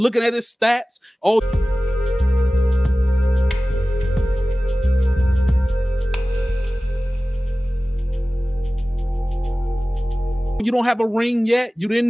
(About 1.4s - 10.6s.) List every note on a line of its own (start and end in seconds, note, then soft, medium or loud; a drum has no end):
1.40 7.67 G#4 medium
1.40 6.79 A#4 medium
1.40 9.40 A#4 medium
1.40 10.60 C5 medium
1.40 shaker medium
1.53 2.17 F1 loud
1.53 kick loud
1.53 shaker medium
2.06 shaker medium
2.19 2.49 C2 medium
2.19 shaker medium
2.52 3.48 C2 medium
2.72 shaker medium
2.85 kick loud
2.85 shaker medium
3.37 shaker medium
3.51 4.80 F1 loud
3.51 finger snap medium
3.51 shaker medium
3.70 mid tom medium
3.70 shaker soft
4.03 mid tom medium
4.03 shaker medium
4.17 kick loud
4.17 shaker medium
4.37 shaker soft
4.69 shaker medium
4.83 5.13 C2 medium
4.83 shaker medium
5.02 shaker medium
5.16 5.65 C2 medium
5.16 mid tom medium
5.36 shaker medium
5.48 kick loud
5.48 shaker medium
5.68 6.45 F1 medium
5.68 shaker soft
6.01 shaker medium
6.14 finger snap medium
6.14 shaker medium
6.34 shaker medium
6.48 6.77 F1 medium
6.67 shaker medium
6.80 10.60 F1 medium
6.80 10.60 F4 medium
6.80 10.60 A#4 medium
6.80 shaker medium
7.14 10.60 D#5 medium
7.29 10.60 G5 medium
7.33 shaker soft
7.46 shaker medium
7.82 10.60 G#5 medium
7.98 shaker soft
8.13 shaker medium
8.65 shaker medium
8.78 shaker medium
8.98 shaker soft
9.31 shaker soft
9.44 shaker medium
9.96 shaker soft
10.11 shaker medium